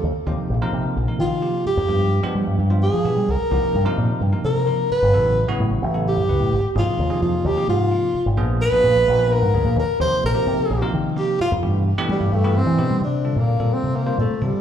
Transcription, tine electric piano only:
0.27 C3 F3 A#3 D#4 G4
0.62 C3 F3 A#3 D#4 A#4
1.08 C3 F3 A#3 D#4 A#4
1.42 C3 F3 A#3 D#4 G4
1.88 F3 G#3 B3 D4 G4
2.23 F3 G#3 B3 D4 G4
2.70 F3 G#3 B3 D4 F4
3.05 F3 G#3 B3 D4 G4
3.51 C3 F3 A#3 D#4 G4
3.85 C3 F3 A#3 D#4 A#4
4.32 C3 F3 A#3 D#4 A#4
4.67 C3 F3 A#3 D#4 A#4
5.13 C#3 F#3 B3 E4 A4
5.48 C#3 F#3 B3 E4 F#4
5.94 C#3 F#3 B3 E4 A4
6.29 C#3 F#3 B3 E4 B4
6.75 C3 F3 A#3 D#4 G#4
7.10 C3 F3 A#3 D#4 G#4
7.57 C3 F3 A#3 D#4 G#4
7.91 C3 F3 A#3 D#4 F4
8.37 F3 A#3 B3 D4 G#4
8.72 F3 A#3 B3 D4 G#4
9.18 F3 A#3 B3 D4 B4
9.54 F3 A#3 B3 D4 G#4
10.00 C3 F3 A#3 D#4 G4
10.34 C3 F3 A#3 D#4 G4
10.82 C3 F3 A#3 D#4 A#4
11.16 C3 F3 A#3 D#4 G4
11.63 B2 E3 A3 D4 G4
11.98 B2 E3 A3 D4 G4
12.44 B2 E3 A3 D4 G4
12.78 B2 E3 A3 D4 G4
13.25 D3 G3 C4 F4 A4
13.60 D3 G3 C4 F4 A4
14.06 D3 G3 C4 F4 C5
14.42 D3 G3 C4 F4 A4

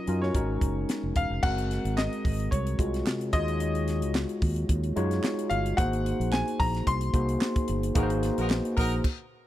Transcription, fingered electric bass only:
0.08 F#2
0.35 G#1
0.62 F#1
1.03 F1
1.16 E1
1.30 F1
1.43 F#1
1.85 G#1
2.25 G#1
2.52 C2
2.79 C2
3.33 D#2
4.03 C#2
4.42 D#2
4.69 D#2
4.97 F#2
5.51 G1
5.78 G#1
6.20 A#1
6.60 A#1
6.87 C2
7.14 C2
7.69 G1
7.96 G#1
8.38 A#1
8.78 A#1

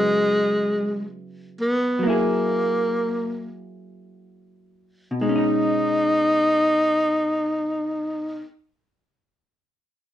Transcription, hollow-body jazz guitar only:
Already playing: C#3 F#3 B3 E4
1.99 F#3 A#3
2.07 E4 G#4
5.11 B2
5.21 G#3
5.29 C#4
5.36 D#4

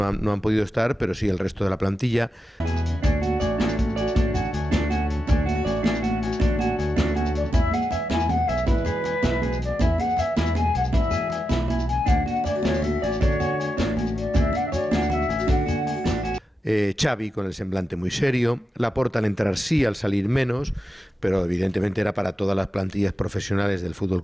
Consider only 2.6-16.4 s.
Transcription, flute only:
7.37 D5
7.56 E5
7.74 F#5
7.92 E5
8.11 G#5
8.30 F#5
8.48 E5
8.68 B4
9.64 D5
9.82 E5
10.00 F#5
10.20 E5
10.38 E5
10.57 G#5
10.77 F#5
10.93 E5
11.89 G#5
12.08 F#5
12.28 F#5
12.46 D5
12.65 C#5
12.83 E5
13.03 D5
13.20 C#5
14.19 D5
14.38 E5
14.56 F#5
14.66 E5
14.75 D5
14.94 F#5
15.13 E5
15.51 F#5

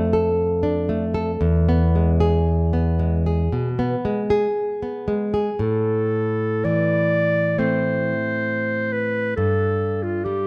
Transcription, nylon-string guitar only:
Already playing: F2 A3
0.13 A4
0.63 D4
0.89 A3
1.14 A4
1.41 E2
1.69 B3
1.95 G#3
2.20 G#4
2.73 B3
2.99 G#3
3.26 G#4
3.52 B2
3.79 B3
4.05 G#3
4.30 G#4
4.83 B3
5.08 G#3
5.34 G#4
5.59 A2
6.65 E3
7.58 A3 C4
9.38 G2
10.26 G3

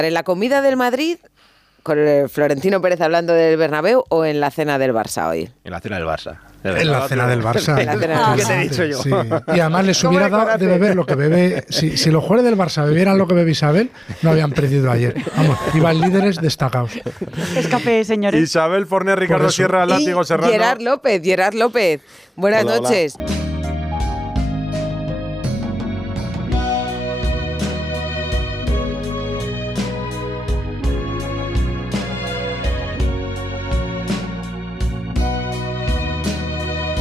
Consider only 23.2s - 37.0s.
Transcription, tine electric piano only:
Already playing: F3 G3 C#4 D#5
23.64 F5
23.92 G#5
24.01 G5
24.35 D#3 G#3 C4 F5
24.73 D#5
25.10 C5
25.43 E3 G#3 A#3 C#5
26.47 B2 B3 D#4
26.51 F#4 B4 D#5
28.63 B3 D#4
28.67 G#2 G#4 A#4 D#5
28.76 B4
30.81 G#2 C#4 F4 G#4
30.86 B4 C#5
32.96 A#3 C#4
33.00 F#4 A#4 C#5
35.13 B2 B3 D#4 F#4
35.19 B4 D#5

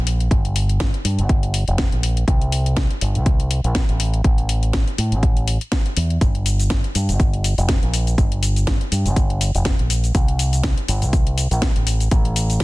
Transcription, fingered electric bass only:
Already playing: A#1
0.31 G1
1.05 G2
1.18 G1
1.68 F1
1.92 A#1
2.28 C2
3.02 G1
3.15 C2
3.64 A#1
3.89 A1
4.24 A1
4.98 A2
5.12 A1
5.97 E2
6.21 G1
6.95 G2
7.09 G1
7.58 F1
7.82 A#1
8.18 G1
8.92 G2
9.06 G1
9.55 F1
9.79 A#1
10.15 C2
10.89 G1
11.02 C2
11.51 A#1
11.76 A1
12.12 A1

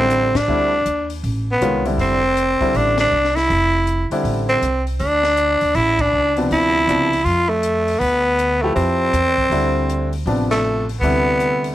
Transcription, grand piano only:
0.00 D3 G3 C4 E4
0.48 D3 G3 C4 E4
1.62 D#3 G#3 C#4 F4
1.85 D3 G3 C4 E4
2.61 D3 G3 C4 E4
4.12 D3 G3 C4 E4
6.37 C3 F3 B3 D4
6.88 C3 F3 B3 D4
8.63 F3 E4 G4 B4
9.51 D3 G3 C4 E4
10.27 C3 F3 B3 D4
11.03 C3 D3 G3 E4

